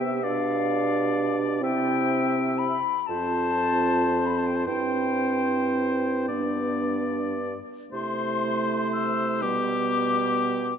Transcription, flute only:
0.00 0.24 G5 medium
0.22 1.36 F5 medium
1.62 2.59 G5 medium
2.58 3.08 B5 medium
3.06 4.27 A5 medium
4.26 4.39 B5 soft
4.37 4.47 A5 soft
4.46 4.57 G5 soft
4.55 4.65 A5 soft
4.66 6.25 G5 medium
7.93 8.89 C6 medium
8.92 9.43 E6 medium
9.42 10.79 D6 medium

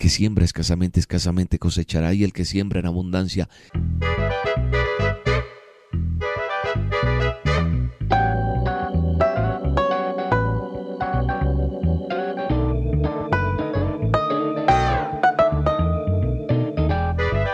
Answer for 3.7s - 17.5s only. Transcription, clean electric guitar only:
8.11 8.31 G4 medium
8.11 8.32 C#5 medium
8.11 8.32 F#5 medium
8.66 8.86 G4 medium
8.66 8.87 C#5 medium
8.66 8.87 F#5 medium
9.20 9.36 G4 medium
9.20 9.35 C#5 medium
9.20 9.35 G5 medium
9.36 9.56 G4 medium
9.36 9.56 C#5 medium
9.36 9.56 F#5 medium
9.91 10.11 G4 medium
9.91 10.10 C#5 medium
9.91 10.09 F#5 medium
10.18 10.33 G4 medium
10.18 10.32 C#5 medium
10.18 10.32 F#5 medium
11.01 11.20 G4 medium
11.01 11.20 C#5 medium
11.01 11.19 F#5 medium
11.29 11.43 G4 medium
11.29 11.43 C#5 medium
11.29 11.42 G5 medium
12.10 12.31 G4 medium
12.10 12.31 C#5 medium
12.10 12.30 F#5 medium
12.37 12.50 G4 soft
12.37 12.51 C#5 medium
12.37 12.51 G5 medium
12.49 12.70 D#4 medium
12.49 12.70 A4 medium
12.49 12.71 D5 loud
13.04 13.25 D#4 medium
13.04 13.25 A4 medium
13.04 13.26 D5 medium
13.59 13.75 D#4 medium
13.59 13.74 A4 medium
13.59 13.73 D#5 medium
13.73 13.95 D#4 medium
13.73 13.95 A4 medium
13.73 13.94 D5 medium
14.30 14.50 D#4 medium
14.30 14.50 A4 medium
14.30 14.50 D5 medium
14.56 14.72 D#4 soft
14.56 14.71 A4 medium
14.56 14.70 D5 medium
15.40 15.59 D#4 medium
15.40 15.58 A4 medium
15.40 15.58 D5 medium
15.67 15.82 D#4 medium
15.67 15.82 A4 medium
15.67 15.81 D#5 medium
16.49 16.68 D#4 medium
16.49 16.68 A4 medium
16.49 16.67 D5 medium
16.77 16.91 D#4 medium
16.77 16.89 A4 medium
16.77 16.90 D#5 medium
16.89 17.09 G#4 medium
16.89 17.10 D5 medium
16.89 17.10 G5 medium

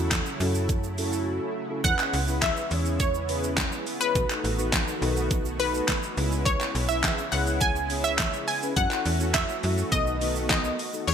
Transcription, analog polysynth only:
0.00 0.31 C#4 medium
0.00 0.31 E4 medium
0.00 0.31 F#4 medium
0.00 0.31 A4 medium
0.41 0.85 C#4 medium
0.41 0.85 E4 medium
0.41 0.85 F#4 medium
0.41 0.86 A4 loud
0.98 1.54 C#4 loud
0.98 1.54 E4 medium
0.98 1.54 F#4 medium
0.98 1.54 A4 loud
1.70 1.81 C#4 medium
1.70 1.81 E4 medium
1.70 1.81 F#4 medium
1.70 1.81 A4 medium
1.85 2.18 C#4 medium
1.85 2.18 E4 medium
1.85 2.18 B4 medium
2.28 2.61 C#4 medium
2.28 2.61 E4 medium
2.28 2.61 G#4 medium
2.28 2.62 B4 loud
2.71 3.16 C#4 medium
2.71 3.16 E4 medium
2.71 3.16 G#4 medium
2.71 3.16 C#5 medium
3.29 3.85 C#4 medium
3.29 3.85 E4 medium
3.29 3.85 G#4 medium
3.29 3.85 B4 medium
4.01 4.12 C#4 medium
4.01 4.12 E4 medium
4.01 4.12 G#4 medium
4.01 4.12 C#5 medium
4.15 4.49 A4 medium
4.58 4.92 D#4 medium
4.58 4.92 F#4 medium
4.58 4.92 A4 medium
4.58 4.92 B4 medium
5.01 5.46 D#4 medium
5.01 5.46 F#4 medium
5.01 5.47 A4 medium
5.01 5.47 B4 loud
5.59 6.15 D#4 medium
5.59 6.16 F#4 medium
5.59 6.16 A4 medium
5.59 6.16 B4 medium
6.17 6.75 C#4 medium
6.17 6.75 E4 medium
6.17 6.75 G#4 medium
6.17 6.75 B4 medium
6.89 7.23 C#4 medium
6.89 7.23 E4 medium
6.89 7.23 G#4 medium
6.89 7.23 B4 medium
7.33 7.77 C#4 medium
7.33 7.77 E4 medium
7.33 7.78 G#4 medium
7.33 7.78 C#5 medium
7.90 8.46 C#4 medium
7.90 8.46 E4 medium
7.90 8.46 G#4 medium
7.90 8.46 C#5 medium
8.62 8.74 C#4 medium
8.62 8.74 E4 medium
8.62 8.74 G#4 medium
8.62 8.74 B4 medium
8.77 9.10 E4 medium
8.77 9.11 A4 medium
9.20 9.54 C#4 medium
9.20 9.54 E4 medium
9.20 9.54 F#4 medium
9.20 9.54 A4 medium
9.63 9.92 C#4 medium
9.63 9.92 E4 medium
9.63 9.91 F#4 medium
9.63 9.91 A4 medium
9.92 10.15 B3 medium
9.92 10.15 D#4 medium
9.92 10.15 A4 medium
10.21 10.77 B3 medium
10.21 10.77 D#4 medium
10.21 10.77 F#4 medium
10.21 10.77 A4 medium
10.93 11.04 B3 medium
10.93 11.04 D#4 medium
10.93 11.04 F#4 medium
10.93 11.05 A4 medium
11.08 11.14 B3 medium
11.08 11.14 C#4 medium
11.08 11.14 E4 medium
11.08 11.14 G#4 medium

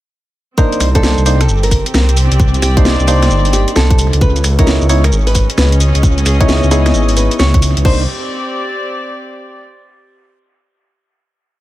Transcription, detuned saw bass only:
0.80 1.15 C2 loud
1.18 1.47 C2 loud
1.49 1.83 G1 medium
1.94 2.29 C2 medium
2.32 2.61 C2 medium
2.62 2.97 C2 loud
3.00 3.29 C2 loud
3.30 3.65 G1 medium
3.76 4.11 C2 loud
4.13 4.43 C#2 medium
4.44 4.79 C#2 loud
4.81 5.11 C#2 loud
5.12 5.47 G#1 medium
5.58 5.92 C#2 medium
5.95 6.24 C#2 medium
6.26 6.60 C#2 loud
6.63 6.92 C#2 loud
6.94 7.29 G#1 medium
7.40 7.74 C#2 loud
7.77 7.84 C#2 medium
7.85 8.06 C2 loud

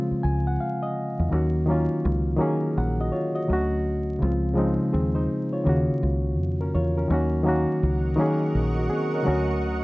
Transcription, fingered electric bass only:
0.12 muted fingered electric bass stroke soft
0.24 0.57 C#2 medium
1.19 1.31 E2 medium
1.32 1.87 D#2 loud
2.05 2.38 C#2 loud
2.78 3.10 A#1 medium
3.50 4.17 D2 medium
4.22 4.76 C#2 loud
4.94 5.27 D#2 medium
5.67 5.87 D#2 medium
5.90 muted fingered electric bass stroke soft
6.03 6.39 C#2 medium
6.39 6.71 F2 medium
6.75 7.07 E2 medium
7.10 7.65 D#2 loud
7.83 8.16 C#2 medium
8.55 8.88 A#1 medium
9.28 9.83 D2 loud

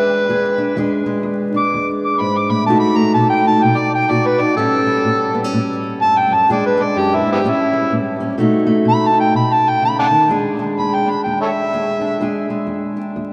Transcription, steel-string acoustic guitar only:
0.00 0.25 E2 medium
0.00 0.75 G#3 medium
0.00 0.57 D4 medium
0.00 0.28 G#4 medium
0.29 0.73 E2 medium
0.29 0.75 G#4 medium
0.58 0.75 D4 medium
0.76 1.21 E2 medium
0.76 1.05 G#3 medium
0.76 1.53 D4 medium
0.76 2.66 G#4 medium
1.06 2.66 G#3 medium
1.23 1.68 E2 medium
1.54 2.66 D4 medium
1.74 2.17 E2 medium
2.20 2.49 G#2 medium
2.49 2.67 A2 medium
2.68 3.12 B2 medium
2.68 2.96 A3 medium
2.68 3.44 D#4 medium
2.68 4.10 F#4 medium
2.96 4.56 A3 medium
3.15 3.59 B2 medium
3.45 4.39 D#4 medium
3.64 4.07 B2 medium
4.11 4.55 B2 medium
4.11 4.56 F#4 medium
4.40 4.57 D#4 medium
4.57 5.02 A2 medium
4.57 4.85 G3 medium
4.57 5.34 C#4 medium
4.57 6.47 G4 medium
4.87 6.49 G3 medium
5.05 5.49 A2 medium
5.34 5.44 B3 medium
5.44 6.49 C#4 medium
5.53 5.97 A2 medium
6.02 6.31 G2 medium
6.31 6.49 F#2 medium
6.49 6.93 E2 medium
6.49 6.76 G#3 medium
6.49 7.42 D4 medium
6.49 7.43 G#4 medium
6.78 7.42 G#3 medium
6.96 7.25 F#2 medium
7.26 7.45 G#2 medium
7.44 7.88 A2 medium
7.44 7.72 G3 medium
7.44 8.19 C#4 medium
7.73 8.38 G3 medium
7.91 8.36 A2 medium
8.20 8.37 C#4 medium
8.38 8.82 B2 medium
8.38 8.65 A3 medium
8.38 9.13 D#4 medium
8.38 10.28 F#4 medium
8.67 10.27 A3 medium
8.85 9.30 B2 medium
9.14 10.27 D#4 medium
9.34 9.78 B2 medium
9.82 10.11 C#3 medium
10.11 10.30 D#3 medium
10.28 10.73 E2 medium
10.28 10.59 G#3 medium
10.28 11.05 D4 medium
10.28 11.73 G#4 medium
10.59 12.20 G#3 medium
10.78 11.22 E2 medium
11.06 12.01 D4 soft
11.26 11.70 E2 medium
11.73 12.17 E2 medium
11.73 12.22 G#4 medium
12.01 12.21 D4 medium
12.20 12.65 E2 medium
12.20 12.50 G#3 medium
12.20 12.96 D4 medium
12.20 13.33 G#4 medium
12.50 13.33 G#3 medium
12.67 13.12 E2 medium
12.97 13.33 D4 soft
13.16 13.33 E2 medium

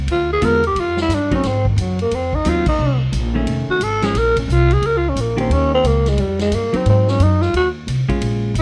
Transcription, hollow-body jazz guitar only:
0.41 0.61 D3 medium
0.41 0.61 G#3 medium
0.41 0.62 B3 medium
0.41 0.62 F4 medium
1.31 1.43 F#3 medium
1.31 1.43 C4 medium
1.31 1.43 D#4 medium
2.46 2.65 F#3 medium
2.46 2.65 C4 medium
2.46 2.66 D#4 medium
3.34 3.79 D#3 medium
3.34 3.79 A3 medium
3.34 3.79 C#4 medium
4.02 4.14 F3 medium
4.02 4.14 G#3 medium
4.02 4.14 C#4 medium
5.37 5.81 D#3 medium
5.37 5.82 A#3 medium
5.37 5.82 C#4 medium
5.37 5.82 G4 medium
6.73 7.17 F#3 medium
6.73 7.17 C4 medium
6.73 7.18 D#4 medium
8.09 8.53 G#3 medium
8.09 8.53 C#4 medium
8.09 8.53 F4 medium

